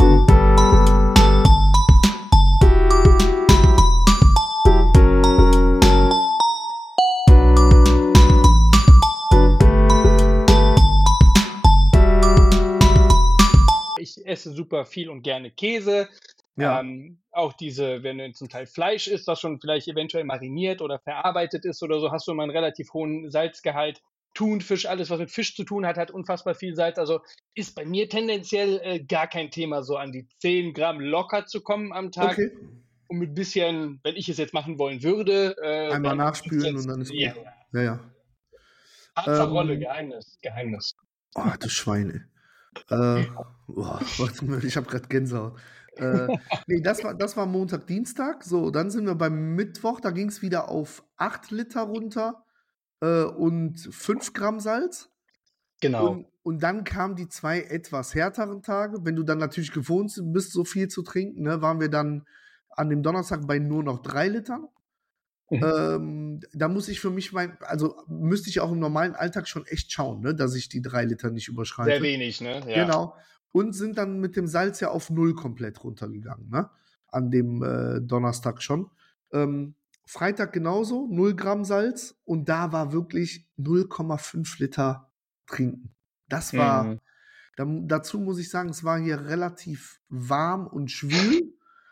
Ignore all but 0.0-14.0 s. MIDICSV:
0, 0, Header, 1, 5, 480
1, 0, Start_track
1, 0, Tempo, 582524
1, 236, Time_signature, 4, 2, 24, 8
1, 11508, End_track
2, 0, Start_track
2, 0, Title_t, "Synth bell"
2, 0, Program_c, 0, 98
2, 0, Note_on_c, 0, 81, 82
2, 94, Note_off_c, 0, 81, 0
2, 475, Note_on_c, 0, 83, 70
2, 581, Note_off_c, 0, 83, 0
2, 954, Note_on_c, 0, 81, 77
2, 1060, Note_off_c, 0, 81, 0
2, 1196, Note_on_c, 0, 81, 83
2, 1301, Note_off_c, 0, 81, 0
2, 1435, Note_on_c, 0, 83, 83
2, 1541, Note_off_c, 0, 83, 0
2, 1915, Note_on_c, 0, 81, 73
2, 2021, Note_off_c, 0, 81, 0
2, 2394, Note_on_c, 0, 86, 69
2, 2500, Note_off_c, 0, 86, 0
2, 2874, Note_on_c, 0, 83, 80
2, 2980, Note_off_c, 0, 83, 0
2, 3115, Note_on_c, 0, 83, 86
2, 3221, Note_off_c, 0, 83, 0
2, 3355, Note_on_c, 0, 86, 86
2, 3461, Note_off_c, 0, 86, 0
2, 3595, Note_on_c, 0, 81, 81
2, 3934, Note_off_c, 0, 81, 0
2, 4315, Note_on_c, 0, 82, 71
2, 4421, Note_off_c, 0, 82, 0
2, 4795, Note_on_c, 0, 81, 77
2, 4901, Note_off_c, 0, 81, 0
2, 5035, Note_on_c, 0, 81, 82
2, 5141, Note_off_c, 0, 81, 0
2, 5275, Note_on_c, 0, 82, 88
2, 5381, Note_off_c, 0, 82, 0
2, 5754, Note_on_c, 0, 78, 74
2, 5860, Note_off_c, 0, 78, 0
2, 6234, Note_on_c, 0, 86, 72
2, 6340, Note_off_c, 0, 86, 0
2, 6716, Note_on_c, 0, 83, 78
2, 6821, Note_off_c, 0, 83, 0
2, 6956, Note_on_c, 0, 83, 84
2, 7061, Note_off_c, 0, 83, 0
2, 7196, Note_on_c, 0, 86, 88
2, 7301, Note_off_c, 0, 86, 0
2, 7436, Note_on_c, 0, 81, 82
2, 7774, Note_off_c, 0, 81, 0
2, 8157, Note_on_c, 0, 83, 71
2, 8262, Note_off_c, 0, 83, 0
2, 8636, Note_on_c, 0, 81, 76
2, 8741, Note_off_c, 0, 81, 0
2, 8876, Note_on_c, 0, 81, 84
2, 8981, Note_off_c, 0, 81, 0
2, 9116, Note_on_c, 0, 83, 89
2, 9221, Note_off_c, 0, 83, 0
2, 9595, Note_on_c, 0, 81, 75
2, 9701, Note_off_c, 0, 81, 0
2, 10076, Note_on_c, 0, 86, 72
2, 10181, Note_off_c, 0, 86, 0
2, 10556, Note_on_c, 0, 83, 77
2, 10661, Note_off_c, 0, 83, 0
2, 10795, Note_on_c, 0, 83, 87
2, 10901, Note_off_c, 0, 83, 0
2, 11036, Note_on_c, 0, 86, 90
2, 11141, Note_off_c, 0, 86, 0
2, 11275, Note_on_c, 0, 81, 82
2, 11508, Note_off_c, 0, 81, 0
2, 11508, End_track
3, 0, Start_track
3, 0, Title_t, "Grand piano"
3, 0, Program_c, 1, 0
3, 0, Note_on_c, 1, 50, 77
3, 0, Note_on_c, 1, 59, 69
3, 0, Note_on_c, 1, 66, 84
3, 95, Note_off_c, 1, 50, 0
3, 96, Note_off_c, 1, 59, 0
3, 98, Note_off_c, 1, 66, 0
3, 233, Note_on_c, 1, 55, 99
3, 236, Note_on_c, 1, 59, 86
3, 238, Note_on_c, 1, 69, 110
3, 566, Note_off_c, 1, 55, 0
3, 567, Note_off_c, 1, 59, 0
3, 568, Note_off_c, 1, 69, 0
3, 594, Note_on_c, 1, 55, 76
3, 596, Note_on_c, 1, 59, 72
3, 598, Note_on_c, 1, 69, 84
3, 926, Note_off_c, 1, 55, 0
3, 927, Note_off_c, 1, 59, 0
3, 928, Note_off_c, 1, 69, 0
3, 954, Note_on_c, 1, 55, 78
3, 956, Note_on_c, 1, 59, 73
3, 958, Note_on_c, 1, 69, 89
3, 1175, Note_off_c, 1, 55, 0
3, 1176, Note_off_c, 1, 59, 0
3, 1178, Note_off_c, 1, 69, 0
3, 2152, Note_on_c, 1, 66, 97
3, 2155, Note_on_c, 1, 64, 84
3, 2158, Note_on_c, 1, 67, 102
3, 2485, Note_off_c, 1, 66, 0
3, 2486, Note_off_c, 1, 64, 0
3, 2488, Note_off_c, 1, 67, 0
3, 2513, Note_on_c, 1, 66, 80
3, 2515, Note_on_c, 1, 64, 71
3, 2518, Note_on_c, 1, 67, 85
3, 2845, Note_off_c, 1, 66, 0
3, 2846, Note_off_c, 1, 64, 0
3, 2848, Note_off_c, 1, 67, 0
3, 2873, Note_on_c, 1, 54, 77
3, 2876, Note_on_c, 1, 64, 74
3, 2878, Note_on_c, 1, 67, 88
3, 3095, Note_off_c, 1, 54, 0
3, 3096, Note_off_c, 1, 64, 0
3, 3097, Note_off_c, 1, 67, 0
3, 3834, Note_on_c, 1, 54, 75
3, 3836, Note_on_c, 1, 64, 70
3, 3838, Note_on_c, 1, 67, 86
3, 3935, Note_off_c, 1, 54, 0
3, 3936, Note_off_c, 1, 64, 0
3, 3937, Note_off_c, 1, 67, 0
3, 4074, Note_on_c, 1, 54, 94
3, 4077, Note_on_c, 1, 61, 86
3, 4079, Note_on_c, 1, 70, 103
3, 4406, Note_off_c, 1, 54, 0
3, 4407, Note_off_c, 1, 61, 0
3, 4408, Note_off_c, 1, 70, 0
3, 4433, Note_on_c, 1, 54, 76
3, 4436, Note_on_c, 1, 61, 71
3, 4438, Note_on_c, 1, 70, 83
3, 4766, Note_off_c, 1, 54, 0
3, 4767, Note_off_c, 1, 61, 0
3, 4768, Note_off_c, 1, 70, 0
3, 4793, Note_on_c, 1, 54, 83
3, 4796, Note_on_c, 1, 61, 72
3, 4798, Note_on_c, 1, 70, 89
3, 5015, Note_off_c, 1, 54, 0
3, 5016, Note_off_c, 1, 61, 0
3, 5018, Note_off_c, 1, 70, 0
3, 5993, Note_on_c, 1, 54, 94
3, 5995, Note_on_c, 1, 62, 87
3, 5998, Note_on_c, 1, 71, 103
3, 6326, Note_off_c, 1, 54, 0
3, 6327, Note_off_c, 1, 62, 0
3, 6328, Note_off_c, 1, 71, 0
3, 6354, Note_on_c, 1, 54, 76
3, 6356, Note_on_c, 1, 62, 69
3, 6358, Note_on_c, 1, 71, 87
3, 6686, Note_off_c, 1, 54, 0
3, 6687, Note_off_c, 1, 62, 0
3, 6688, Note_off_c, 1, 71, 0
3, 6713, Note_on_c, 1, 54, 80
3, 6715, Note_on_c, 1, 62, 72
3, 6718, Note_on_c, 1, 71, 87
3, 6935, Note_off_c, 1, 54, 0
3, 6936, Note_off_c, 1, 62, 0
3, 6937, Note_off_c, 1, 71, 0
3, 7672, Note_on_c, 1, 54, 75
3, 7675, Note_on_c, 1, 62, 71
3, 7678, Note_on_c, 1, 71, 85
3, 7774, Note_off_c, 1, 54, 0
3, 7776, Note_off_c, 1, 62, 0
3, 7777, Note_off_c, 1, 71, 0
3, 7913, Note_on_c, 1, 57, 99
3, 7915, Note_on_c, 1, 67, 89
3, 7918, Note_on_c, 1, 71, 100
3, 8245, Note_off_c, 1, 57, 0
3, 8246, Note_off_c, 1, 67, 0
3, 8248, Note_off_c, 1, 71, 0
3, 8273, Note_on_c, 1, 57, 75
3, 8275, Note_on_c, 1, 67, 72
3, 8277, Note_on_c, 1, 71, 85
3, 8605, Note_off_c, 1, 57, 0
3, 8607, Note_off_c, 1, 67, 0
3, 8608, Note_off_c, 1, 71, 0
3, 8633, Note_on_c, 1, 57, 76
3, 8635, Note_on_c, 1, 67, 75
3, 8638, Note_on_c, 1, 71, 91
3, 8855, Note_off_c, 1, 57, 0
3, 8856, Note_off_c, 1, 67, 0
3, 8858, Note_off_c, 1, 71, 0
3, 9833, Note_on_c, 1, 55, 98
3, 9835, Note_on_c, 1, 66, 86
3, 9837, Note_on_c, 1, 76, 107
3, 10165, Note_off_c, 1, 55, 0
3, 10166, Note_off_c, 1, 66, 0
3, 10168, Note_off_c, 1, 76, 0
3, 10193, Note_on_c, 1, 55, 79
3, 10196, Note_on_c, 1, 66, 73
3, 10526, Note_off_c, 1, 55, 0
3, 10527, Note_off_c, 1, 66, 0
3, 10553, Note_on_c, 1, 55, 78
3, 10555, Note_on_c, 1, 66, 75
3, 10558, Note_on_c, 1, 76, 91
3, 10775, Note_off_c, 1, 55, 0
3, 10776, Note_off_c, 1, 66, 0
3, 10777, Note_off_c, 1, 76, 0
3, 11508, End_track
4, 0, Start_track
4, 0, Title_t, "808-style bass"
4, 0, Program_c, 2, 38
4, 0, Note_on_c, 2, 30, 99
4, 188, Note_off_c, 2, 30, 0
4, 236, Note_on_c, 2, 31, 113
4, 524, Note_off_c, 2, 31, 0
4, 595, Note_on_c, 2, 30, 89
4, 884, Note_off_c, 2, 30, 0
4, 955, Note_on_c, 2, 31, 88
4, 1148, Note_off_c, 2, 31, 0
4, 1195, Note_on_c, 2, 31, 108
4, 1483, Note_off_c, 2, 31, 0
4, 1556, Note_on_c, 2, 28, 92
4, 1652, Note_off_c, 2, 28, 0
4, 1915, Note_on_c, 2, 30, 101
4, 2107, Note_off_c, 2, 30, 0
4, 2155, Note_on_c, 2, 28, 108
4, 2725, Note_off_c, 2, 28, 0
4, 2875, Note_on_c, 2, 30, 92
4, 2971, Note_off_c, 2, 30, 0
4, 3115, Note_on_c, 2, 28, 99
4, 3404, Note_off_c, 2, 28, 0
4, 3476, Note_on_c, 2, 30, 91
4, 3572, Note_off_c, 2, 30, 0
4, 3835, Note_on_c, 2, 28, 102
4, 4076, Note_on_c, 2, 30, 102
4, 4089, Note_off_c, 2, 28, 0
4, 4364, Note_off_c, 2, 30, 0
4, 4436, Note_on_c, 2, 28, 92
4, 4724, Note_off_c, 2, 28, 0
4, 4795, Note_on_c, 2, 30, 96
4, 4988, Note_off_c, 2, 30, 0
4, 5996, Note_on_c, 2, 35, 106
4, 6566, Note_off_c, 2, 35, 0
4, 6715, Note_on_c, 2, 35, 87
4, 6811, Note_off_c, 2, 35, 0
4, 6956, Note_on_c, 2, 33, 98
4, 7244, Note_off_c, 2, 33, 0
4, 7316, Note_on_c, 2, 35, 95
4, 7412, Note_off_c, 2, 35, 0
4, 7675, Note_on_c, 2, 30, 102
4, 7868, Note_off_c, 2, 30, 0
4, 7916, Note_on_c, 2, 31, 115
4, 8204, Note_off_c, 2, 31, 0
4, 8275, Note_on_c, 2, 30, 84
4, 8564, Note_off_c, 2, 30, 0
4, 8635, Note_on_c, 2, 31, 89
4, 8828, Note_off_c, 2, 31, 0
4, 8875, Note_on_c, 2, 31, 106
4, 9163, Note_off_c, 2, 31, 0
4, 9236, Note_on_c, 2, 28, 92
4, 9332, Note_off_c, 2, 28, 0
4, 9596, Note_on_c, 2, 30, 103
4, 9788, Note_off_c, 2, 30, 0
4, 9836, Note_on_c, 2, 28, 109
4, 10405, Note_off_c, 2, 28, 0
4, 10554, Note_on_c, 2, 30, 89
4, 10651, Note_off_c, 2, 30, 0
4, 10795, Note_on_c, 2, 28, 96
4, 11083, Note_off_c, 2, 28, 0
4, 11156, Note_on_c, 2, 30, 90
4, 11252, Note_off_c, 2, 30, 0
4, 11508, End_track
5, 0, Start_track
5, 0, Title_t, "Drums"
5, 235, Note_on_c, 9, 42, 68
5, 236, Note_on_c, 9, 36, 112
5, 317, Note_off_c, 9, 42, 0
5, 318, Note_off_c, 9, 36, 0
5, 474, Note_on_c, 9, 42, 54
5, 557, Note_off_c, 9, 42, 0
5, 714, Note_on_c, 9, 42, 68
5, 796, Note_off_c, 9, 42, 0
5, 956, Note_on_c, 9, 38, 127
5, 957, Note_on_c, 9, 42, 53
5, 1038, Note_off_c, 9, 38, 0
5, 1040, Note_off_c, 9, 42, 0
5, 1195, Note_on_c, 9, 36, 104
5, 1195, Note_on_c, 9, 42, 77
5, 1277, Note_off_c, 9, 36, 0
5, 1277, Note_off_c, 9, 42, 0
5, 1438, Note_on_c, 9, 42, 62
5, 1521, Note_off_c, 9, 42, 0
5, 1556, Note_on_c, 9, 36, 95
5, 1638, Note_off_c, 9, 36, 0
5, 1675, Note_on_c, 9, 42, 64
5, 1678, Note_on_c, 9, 38, 112
5, 1757, Note_off_c, 9, 42, 0
5, 1760, Note_off_c, 9, 38, 0
5, 1915, Note_on_c, 9, 42, 50
5, 1997, Note_off_c, 9, 42, 0
5, 2154, Note_on_c, 9, 42, 68
5, 2155, Note_on_c, 9, 36, 116
5, 2237, Note_off_c, 9, 42, 0
5, 2238, Note_off_c, 9, 36, 0
5, 2394, Note_on_c, 9, 42, 57
5, 2476, Note_off_c, 9, 42, 0
5, 2514, Note_on_c, 9, 36, 93
5, 2597, Note_off_c, 9, 36, 0
5, 2633, Note_on_c, 9, 42, 69
5, 2634, Note_on_c, 9, 38, 68
5, 2715, Note_off_c, 9, 42, 0
5, 2716, Note_off_c, 9, 38, 0
5, 2874, Note_on_c, 9, 36, 94
5, 2875, Note_on_c, 9, 38, 121
5, 2877, Note_on_c, 9, 42, 54
5, 2957, Note_off_c, 9, 36, 0
5, 2957, Note_off_c, 9, 38, 0
5, 2959, Note_off_c, 9, 42, 0
5, 2997, Note_on_c, 9, 36, 93
5, 3079, Note_off_c, 9, 36, 0
5, 3115, Note_on_c, 9, 42, 76
5, 3197, Note_off_c, 9, 42, 0
5, 3354, Note_on_c, 9, 38, 113
5, 3358, Note_on_c, 9, 42, 60
5, 3437, Note_off_c, 9, 38, 0
5, 3440, Note_off_c, 9, 42, 0
5, 3476, Note_on_c, 9, 36, 100
5, 3558, Note_off_c, 9, 36, 0
5, 3595, Note_on_c, 9, 42, 65
5, 3677, Note_off_c, 9, 42, 0
5, 3835, Note_on_c, 9, 42, 52
5, 3917, Note_off_c, 9, 42, 0
5, 4075, Note_on_c, 9, 42, 68
5, 4076, Note_on_c, 9, 36, 114
5, 4157, Note_off_c, 9, 42, 0
5, 4158, Note_off_c, 9, 36, 0
5, 4315, Note_on_c, 9, 42, 57
5, 4397, Note_off_c, 9, 42, 0
5, 4554, Note_on_c, 9, 42, 69
5, 4637, Note_off_c, 9, 42, 0
5, 4796, Note_on_c, 9, 38, 123
5, 4798, Note_on_c, 9, 42, 55
5, 4878, Note_off_c, 9, 38, 0
5, 4880, Note_off_c, 9, 42, 0
5, 5996, Note_on_c, 9, 36, 116
5, 5996, Note_on_c, 9, 42, 66
5, 6078, Note_off_c, 9, 36, 0
5, 6078, Note_off_c, 9, 42, 0
5, 6235, Note_on_c, 9, 42, 56
5, 6317, Note_off_c, 9, 42, 0
5, 6355, Note_on_c, 9, 36, 95
5, 6437, Note_off_c, 9, 36, 0
5, 6473, Note_on_c, 9, 42, 70
5, 6474, Note_on_c, 9, 38, 66
5, 6556, Note_off_c, 9, 42, 0
5, 6557, Note_off_c, 9, 38, 0
5, 6714, Note_on_c, 9, 36, 91
5, 6715, Note_on_c, 9, 38, 125
5, 6717, Note_on_c, 9, 42, 55
5, 6797, Note_off_c, 9, 36, 0
5, 6797, Note_off_c, 9, 38, 0
5, 6799, Note_off_c, 9, 42, 0
5, 6837, Note_on_c, 9, 36, 89
5, 6920, Note_off_c, 9, 36, 0
5, 6954, Note_on_c, 9, 42, 80
5, 7037, Note_off_c, 9, 42, 0
5, 7195, Note_on_c, 9, 38, 116
5, 7198, Note_on_c, 9, 42, 65
5, 7277, Note_off_c, 9, 38, 0
5, 7280, Note_off_c, 9, 42, 0
5, 7316, Note_on_c, 9, 36, 99
5, 7398, Note_off_c, 9, 36, 0
5, 7435, Note_on_c, 9, 42, 65
5, 7518, Note_off_c, 9, 42, 0
5, 7675, Note_on_c, 9, 42, 51
5, 7758, Note_off_c, 9, 42, 0
5, 7915, Note_on_c, 9, 42, 67
5, 7916, Note_on_c, 9, 36, 114
5, 7998, Note_off_c, 9, 36, 0
5, 7998, Note_off_c, 9, 42, 0
5, 8154, Note_on_c, 9, 42, 59
5, 8237, Note_off_c, 9, 42, 0
5, 8394, Note_on_c, 9, 42, 69
5, 8476, Note_off_c, 9, 42, 0
5, 8635, Note_on_c, 9, 38, 126
5, 8637, Note_on_c, 9, 42, 57
5, 8717, Note_off_c, 9, 38, 0
5, 8719, Note_off_c, 9, 42, 0
5, 8875, Note_on_c, 9, 36, 100
5, 8875, Note_on_c, 9, 42, 78
5, 8957, Note_off_c, 9, 36, 0
5, 8957, Note_off_c, 9, 42, 0
5, 9118, Note_on_c, 9, 42, 63
5, 9200, Note_off_c, 9, 42, 0
5, 9236, Note_on_c, 9, 36, 99
5, 9318, Note_off_c, 9, 36, 0
5, 9355, Note_on_c, 9, 42, 68
5, 9357, Note_on_c, 9, 38, 117
5, 9437, Note_off_c, 9, 42, 0
5, 9440, Note_off_c, 9, 38, 0
5, 9595, Note_on_c, 9, 42, 52
5, 9677, Note_off_c, 9, 42, 0
5, 9835, Note_on_c, 9, 42, 69
5, 9836, Note_on_c, 9, 36, 112
5, 9917, Note_off_c, 9, 42, 0
5, 9918, Note_off_c, 9, 36, 0
5, 10074, Note_on_c, 9, 42, 59
5, 10157, Note_off_c, 9, 42, 0
5, 10194, Note_on_c, 9, 36, 92
5, 10277, Note_off_c, 9, 36, 0
5, 10314, Note_on_c, 9, 38, 67
5, 10314, Note_on_c, 9, 42, 70
5, 10396, Note_off_c, 9, 42, 0
5, 10397, Note_off_c, 9, 38, 0
5, 10555, Note_on_c, 9, 36, 97
5, 10556, Note_on_c, 9, 38, 120
5, 10558, Note_on_c, 9, 42, 54
5, 10637, Note_off_c, 9, 36, 0
5, 10638, Note_off_c, 9, 38, 0
5, 10640, Note_off_c, 9, 42, 0
5, 10677, Note_on_c, 9, 36, 91
5, 10760, Note_off_c, 9, 36, 0
5, 10795, Note_on_c, 9, 42, 78
5, 10877, Note_off_c, 9, 42, 0
5, 11035, Note_on_c, 9, 38, 117
5, 11038, Note_on_c, 9, 42, 61
5, 11117, Note_off_c, 9, 38, 0
5, 11121, Note_off_c, 9, 42, 0
5, 11156, Note_on_c, 9, 36, 99
5, 11238, Note_off_c, 9, 36, 0
5, 11275, Note_on_c, 9, 42, 66
5, 11358, Note_off_c, 9, 42, 0
5, 11508, End_track
0, 0, End_of_file